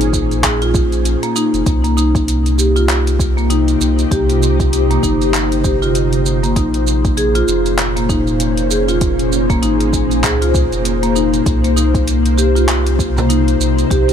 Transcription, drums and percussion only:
0.01 closed hi-hat soft
0.01 shaker soft
0.13 kick medium
0.13 shaker medium
0.31 closed hi-hat soft
0.31 shaker soft
0.44 kick medium
0.44 clap medium
0.44 closed hi-hat medium
0.44 shaker soft
0.62 closed hi-hat soft
0.62 shaker soft
0.74 kick loud
0.74 shaker medium
0.92 closed hi-hat soft
0.92 shaker soft
1.05 closed hi-hat medium
1.05 shaker soft
1.23 closed hi-hat soft
1.23 shaker soft
1.36 shaker medium
1.54 closed hi-hat soft
1.54 shaker soft
1.66 kick loud
1.66 closed hi-hat medium
1.66 shaker soft
1.84 closed hi-hat soft
1.84 shaker soft
1.98 shaker medium
2.15 kick loud
2.15 closed hi-hat soft
2.15 shaker soft
2.28 closed hi-hat medium
2.28 shaker soft
2.46 closed hi-hat soft
2.46 shaker soft
2.59 shaker medium
2.76 closed hi-hat soft
2.76 shaker soft
2.89 clap medium
2.89 closed hi-hat medium
2.89 shaker soft
3.07 closed hi-hat soft
3.07 shaker soft
3.19 kick loud
3.19 shaker medium
3.38 shaker soft
3.50 closed hi-hat medium
3.50 shaker soft
3.68 closed hi-hat soft
3.68 shaker soft
3.81 shaker medium
3.99 closed hi-hat soft
3.99 shaker soft
4.11 kick loud
4.11 closed hi-hat medium
4.11 shaker soft
4.30 closed hi-hat soft
4.30 shaker soft
4.43 shaker medium
4.60 kick medium
4.60 closed hi-hat soft
4.60 shaker soft
4.73 closed hi-hat medium
4.73 shaker soft
4.91 closed hi-hat soft
4.91 shaker soft
5.03 kick medium
5.03 shaker medium
5.22 closed hi-hat soft
5.22 shaker soft
5.34 clap medium
5.34 closed hi-hat medium
5.34 shaker soft
5.52 closed hi-hat soft
5.52 shaker soft
5.64 kick loud
5.64 shaker medium
5.83 shaker soft
5.95 closed hi-hat medium
5.95 shaker soft
6.13 closed hi-hat soft
6.13 shaker soft
6.26 shaker medium
6.44 closed hi-hat soft
6.44 shaker soft
6.56 kick loud
6.56 closed hi-hat medium
6.56 shaker soft
6.74 closed hi-hat soft
6.74 shaker soft
6.87 shaker medium
7.05 kick loud
7.05 closed hi-hat soft
7.05 shaker soft
7.18 closed hi-hat medium
7.18 shaker soft
7.35 closed hi-hat soft
7.35 shaker soft
7.48 shaker medium
7.66 closed hi-hat soft
7.66 shaker soft
7.79 clap medium
7.79 closed hi-hat medium
7.79 shaker soft
7.97 closed hi-hat soft
7.97 shaker soft
8.09 kick loud
8.09 shaker medium
8.27 shaker soft
8.40 closed hi-hat medium
8.40 shaker soft
8.57 closed hi-hat soft
8.57 shaker soft
8.71 shaker medium
8.89 closed hi-hat soft
8.89 shaker soft
9.01 kick loud
9.01 closed hi-hat medium
9.01 shaker soft
9.19 closed hi-hat soft
9.19 shaker soft
9.32 shaker medium
9.50 kick loud
9.50 closed hi-hat soft
9.50 shaker soft
9.63 closed hi-hat medium
9.63 shaker soft
9.80 closed hi-hat soft
9.80 shaker soft
9.93 kick medium
9.93 shaker medium
10.11 closed hi-hat soft
10.11 shaker soft
10.24 kick medium
10.24 clap medium
10.24 closed hi-hat medium
10.24 shaker soft
10.42 closed hi-hat soft
10.42 shaker soft
10.54 kick loud
10.54 shaker medium
10.72 closed hi-hat soft
10.72 shaker soft
10.85 closed hi-hat medium
10.85 shaker soft
11.03 closed hi-hat soft
11.03 shaker soft
11.16 shaker medium
11.34 closed hi-hat soft
11.34 shaker soft
11.46 kick loud
11.46 closed hi-hat medium
11.46 shaker soft
11.64 closed hi-hat soft
11.64 shaker soft
11.77 shaker medium
11.94 kick loud
11.94 closed hi-hat soft
11.94 shaker soft
12.08 closed hi-hat medium
12.08 shaker soft
12.26 closed hi-hat soft
12.26 shaker soft
12.38 shaker medium
12.56 closed hi-hat soft
12.56 shaker soft
12.69 clap medium
12.69 closed hi-hat medium
12.69 shaker soft
12.87 closed hi-hat soft
12.87 shaker soft
12.99 kick loud
12.99 shaker medium
13.18 frame drum medium
13.18 shaker soft
13.30 closed hi-hat medium
13.30 shaker soft
13.48 closed hi-hat soft
13.48 shaker soft
13.61 shaker medium
13.79 closed hi-hat soft
13.79 shaker soft
13.91 kick loud
13.91 closed hi-hat medium
13.91 shaker soft
14.09 closed hi-hat soft
14.09 shaker soft

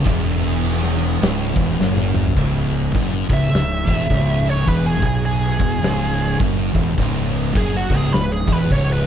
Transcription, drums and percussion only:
0.05 kick loud
0.05 crash medium
0.41 crash medium
0.63 crash medium
0.83 snare soft
0.98 crash medium
1.21 snare loud
1.21 crash medium
1.56 kick loud
1.56 crash medium
1.81 snare medium
1.97 high tom medium
2.14 mid tom medium
2.26 floor tom loud
2.37 kick loud
2.37 crash loud
2.37 crash medium
2.72 crash medium
2.95 kick loud
2.95 crash medium
3.30 kick loud
3.30 crash medium
3.53 snare loud
3.53 crash medium
3.87 kick loud
3.87 crash medium
4.10 kick loud
4.10 crash medium
4.45 crash medium
4.67 kick loud
4.67 crash medium
5.02 kick loud
5.02 crash medium
5.25 crash medium
5.60 kick loud
5.60 crash medium
5.82 snare loud
5.82 crash medium
6.17 crash medium
6.39 kick loud
6.39 crash medium
6.74 kick loud
6.74 crash medium
6.98 kick loud
6.98 crash medium
7.32 crash medium
7.55 kick loud
7.55 crash medium
7.75 snare soft
7.90 kick loud
7.90 crash medium
8.12 snare loud
8.12 crash medium
8.47 kick loud
8.47 crash medium
8.71 kick loud
8.71 crash medium

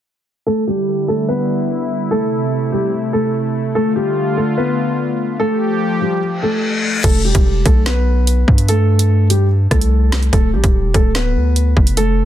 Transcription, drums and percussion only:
7.04 kick loud
7.04 closed hi-hat medium
7.04 crash medium
7.35 kick loud
7.35 closed hi-hat medium
7.66 kick loud
7.66 closed hi-hat medium
7.86 snare loud
7.86 closed hi-hat medium
8.27 closed hi-hat medium
8.48 kick medium
8.58 closed hi-hat medium
8.68 closed hi-hat medium
8.99 closed hi-hat medium
9.30 closed hi-hat medium
9.71 kick medium
9.71 cross-stick medium
9.71 closed hi-hat medium
9.81 closed hi-hat medium
10.12 snare loud
10.12 closed hi-hat medium
10.23 closed hi-hat soft
10.33 kick loud
10.33 closed hi-hat medium
10.64 kick loud
10.64 closed hi-hat medium
10.94 kick loud
10.94 closed hi-hat medium
11.15 snare loud
11.15 closed hi-hat medium
11.56 closed hi-hat medium
11.77 kick loud
11.87 closed hi-hat medium
11.97 closed hi-hat medium

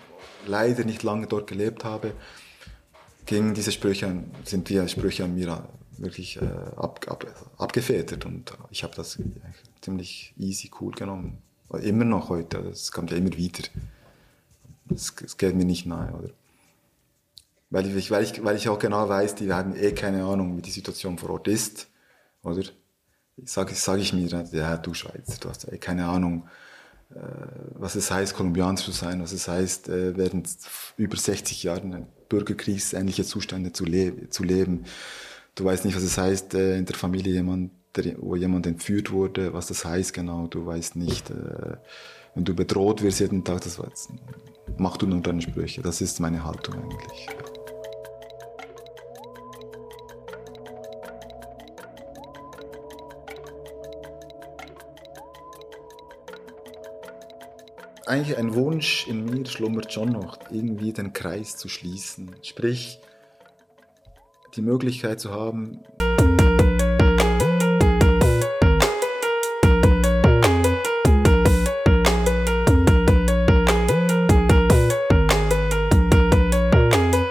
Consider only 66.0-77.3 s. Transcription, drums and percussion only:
66.18 kick medium
66.18 closed hi-hat medium
66.39 kick loud
66.39 closed hi-hat medium
66.59 kick medium
66.59 closed hi-hat medium
66.79 closed hi-hat medium
67.00 kick medium
67.20 snare loud
67.20 clap loud
67.20 closed hi-hat loud
67.40 closed hi-hat medium
67.60 closed hi-hat medium
67.81 kick medium
67.81 closed hi-hat medium
68.01 kick loud
68.01 closed hi-hat medium
68.21 kick loud
68.21 open hi-hat medium
68.42 closed hi-hat medium
68.62 kick medium
68.82 snare loud
68.82 clap loud
68.82 closed hi-hat medium
69.02 closed hi-hat medium
69.23 closed hi-hat medium
69.43 closed hi-hat medium
69.63 kick loud
69.63 closed hi-hat medium
69.83 kick loud
69.83 closed hi-hat medium
70.04 closed hi-hat medium
70.24 kick medium
70.44 snare loud
70.44 clap loud
70.44 closed hi-hat medium
70.64 closed hi-hat medium
70.85 closed hi-hat medium
71.05 kick medium
71.05 closed hi-hat medium
71.25 kick loud
71.25 closed hi-hat medium
71.45 kick medium
71.45 open hi-hat medium
71.66 closed hi-hat medium
71.86 kick medium
72.06 snare loud
72.06 clap loud
72.06 closed hi-hat medium
72.26 closed hi-hat medium
72.47 closed hi-hat medium
72.67 kick medium
72.67 closed hi-hat medium
72.87 kick loud
72.87 closed hi-hat medium
73.08 kick loud
73.08 closed hi-hat medium
73.28 closed hi-hat medium
73.48 kick medium
73.68 snare loud
73.68 clap loud
73.68 closed hi-hat medium
73.89 closed hi-hat medium
74.09 closed hi-hat medium
74.29 kick medium
74.29 closed hi-hat medium
74.50 kick loud
74.50 closed hi-hat medium
74.70 kick loud
74.70 open hi-hat medium
74.90 closed hi-hat medium
75.10 kick medium
75.30 snare loud
75.30 clap loud
75.30 closed hi-hat medium
75.51 closed hi-hat medium
75.71 closed hi-hat medium
75.91 kick medium
75.91 closed hi-hat medium
76.12 kick loud
76.12 closed hi-hat medium
76.32 kick loud
76.32 closed hi-hat medium
76.52 closed hi-hat medium
76.73 kick medium
76.93 snare loud
76.93 clap loud
76.93 closed hi-hat medium
77.13 closed hi-hat medium

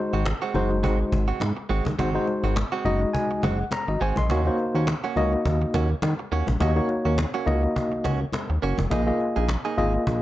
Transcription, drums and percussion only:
0.13 cajon slap soft
0.26 cajon slap medium
0.26 cajon slap loud
0.26 high conga medium
0.42 cajon slap soft
0.55 cajon slap soft
0.55 low conga medium
0.71 cajon slap soft
0.84 cajon bass loud
1.00 cajon slap soft
1.12 cajon bass medium
1.12 muted conga medium
1.29 cajon slap soft
1.40 cajon slap medium
1.40 cajon slap loud
1.40 high conga medium
1.58 cajon slap soft
1.85 cajon bass medium
1.85 high conga medium
1.99 cajon bass loud
1.99 muted conga soft
2.16 cajon slap soft
2.27 cajon slap soft
2.27 muted conga soft
2.44 cajon slap soft
2.56 cajon slap medium
2.56 cajon slap loud
2.56 high conga medium
2.73 cajon slap soft
2.86 low conga medium
3.02 cajon slap soft
3.15 cajon bass loud
3.31 cajon slap soft
3.43 cajon bass medium
3.43 muted conga medium
3.43 low conga medium
3.59 cajon slap soft
3.71 cajon slap medium
3.71 cajon slap loud
3.71 high conga medium
3.88 cajon slap soft
4.16 cajon bass medium
4.16 high conga medium
4.30 cajon bass loud
4.30 muted conga soft
4.46 cajon slap soft
4.58 cajon slap soft
4.75 cajon slap soft
4.87 cajon slap medium
4.87 cajon slap loud
4.87 high conga medium
5.04 cajon slap soft
5.16 cajon slap soft
5.16 low conga medium
5.33 cajon slap soft
5.46 cajon bass loud
5.61 cajon slap soft
5.74 cajon bass medium
5.74 muted conga medium
5.90 cajon slap soft
6.02 cajon slap medium
6.02 cajon slap loud
6.02 high conga medium
6.19 cajon slap soft
6.47 cajon bass medium
6.47 high conga medium
6.61 cajon bass loud
6.61 muted conga soft
6.77 cajon slap soft
6.89 cajon slap soft
6.89 muted conga soft
7.06 cajon slap soft
7.18 cajon slap medium
7.18 cajon slap loud
7.18 high conga medium
7.35 cajon slap soft
7.47 cajon slap soft
7.47 low conga medium
7.64 cajon slap soft
7.76 cajon bass loud
7.92 cajon slap soft
8.05 cajon bass medium
8.05 muted conga medium
8.05 low conga medium
8.21 cajon slap soft
8.33 cajon slap medium
8.33 cajon slap loud
8.33 high conga medium
8.50 cajon slap soft
8.78 cajon bass medium
8.78 high conga medium
8.91 cajon bass loud
8.91 muted conga soft
9.08 cajon slap soft
9.20 cajon slap soft
9.36 cajon slap soft
9.48 cajon slap medium
9.48 cajon slap loud
9.48 high conga medium
9.65 cajon slap soft
9.78 cajon slap soft
9.78 low conga medium
9.94 cajon slap soft
10.07 cajon bass loud

